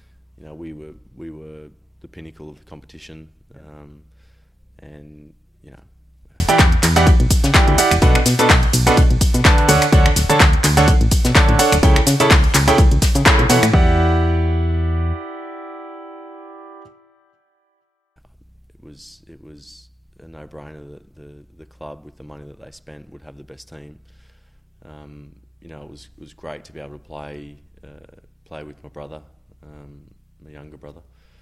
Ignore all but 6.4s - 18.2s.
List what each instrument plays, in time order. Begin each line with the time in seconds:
6.49 grand piano E3 E4 G4 D5 G5, closed hi-hat, shaker
6.59 fm bass E2, kick, snare, clap, closed hi-hat, shaker
6.72 closed hi-hat
6.83 fm bass E2, clap, closed hi-hat, open hi-hat, ride, shaker
6.96 grand piano E3 E4 G4 D5 F#5, snare, closed hi-hat, shaker
7.07 kick, closed hi-hat, shaker
7.20 fm bass B1, closed hi-hat
7.31 kick, closed hi-hat, open hi-hat, ride, shaker
7.44 fm bass C#3, snare, closed hi-hat, shaker
7.54 grand piano E3 E4 G4 D5 G5, kick, snare, clap, closed hi-hat, shaker
7.68 fm bass D2, closed hi-hat
7.78 grand piano E4 G4 D5 F#5, closed hi-hat, open hi-hat, ride, shaker
7.91 fm bass E1, finger snap, closed hi-hat, shaker
8.02 fm bass B1, grand piano B2 D4 A4 B4 F#5, kick, closed hi-hat, shaker
8.15 finger snap, closed hi-hat
8.26 fm bass B2, snare, closed hi-hat, open hi-hat, ride, shaker
8.39 grand piano B2 D4 A4 B4 A5, snare, closed hi-hat, shaker
8.50 fm bass B1, kick, snare, clap, closed hi-hat, open hi-hat, shaker
8.63 closed hi-hat
8.73 fm bass B1, closed hi-hat, open hi-hat, ride, shaker
8.86 grand piano B2 D4 A4 B4 F#5, snare, closed hi-hat, shaker
8.97 fm bass B1, kick, closed hi-hat, shaker
9.11 fm bass B1, closed hi-hat
9.21 kick, closed hi-hat, open hi-hat, ride, shaker
9.34 fm bass B2, closed hi-hat, shaker
9.45 grand piano D3 D4 A4 B4 A5, kick, snare, clap, closed hi-hat, shaker
9.58 closed hi-hat
9.68 fm bass D2, grand piano D3 D4 A4 C#5 F#5, closed hi-hat, open hi-hat, ride, shaker
9.82 finger snap, closed hi-hat, shaker
9.92 fm bass D2, grand piano D3 D4 A4 C#5 F#5, kick, closed hi-hat, shaker
10.06 finger snap, closed hi-hat
10.16 fm bass D1, snare, closed hi-hat, open hi-hat, ride, shaker
10.30 grand piano D3 D4 A4 C#5 A5, closed hi-hat, shaker
10.40 fm bass D2, kick, snare, clap, closed hi-hat, shaker
10.53 closed hi-hat
10.64 fm bass D2, clap, closed hi-hat, open hi-hat, ride, shaker
10.77 grand piano D3 D4 A4 C#5 F#5, snare, closed hi-hat, shaker
10.88 kick, closed hi-hat, shaker
11.01 fm bass A1, closed hi-hat
11.11 kick, closed hi-hat, open hi-hat, ride, shaker
11.25 fm bass B2, snare, closed hi-hat, shaker
11.35 grand piano D3 D4 A4 C#5 A5, kick, snare, clap, closed hi-hat, shaker
11.49 fm bass A1, closed hi-hat
11.59 grand piano D4 A4 C#5 F#5, closed hi-hat, open hi-hat, ride, shaker
11.72 fm bass D1, finger snap, closed hi-hat, shaker
11.83 fm bass C#2, grand piano C#3 E4 A4 C#5 G5, kick, closed hi-hat, shaker
11.96 finger snap, closed hi-hat
12.07 fm bass C#3, snare, closed hi-hat, open hi-hat, ride, shaker
12.20 grand piano C#3 E4 A4 C#5 A5, snare, closed hi-hat, shaker
12.30 fm bass C#2, kick, snare, clap, closed hi-hat, open hi-hat, shaker
12.44 closed hi-hat
12.54 fm bass C#2, clap, closed hi-hat, open hi-hat, ride, shaker
12.67 grand piano C#3 E4 A4 C#5 G5, snare, closed hi-hat, shaker
12.78 fm bass C#2, kick, closed hi-hat, shaker
12.91 fm bass C#2, closed hi-hat
13.02 kick, snare, closed hi-hat, open hi-hat, ride, shaker
13.15 fm bass C#3, closed hi-hat, shaker
13.26 grand piano C#3 E4 A4 C#5 B5, kick, snare, clap, closed hi-hat, shaker
13.39 fm bass B1, closed hi-hat
13.49 fm bass B2, grand piano E3 E4 A4 C#5 F#5, snare, closed hi-hat, open hi-hat, ride, shaker
13.63 fm bass A2, finger snap, closed hi-hat, shaker
13.73 fm bass E2, grand piano E4 G4 D5 F#5, kick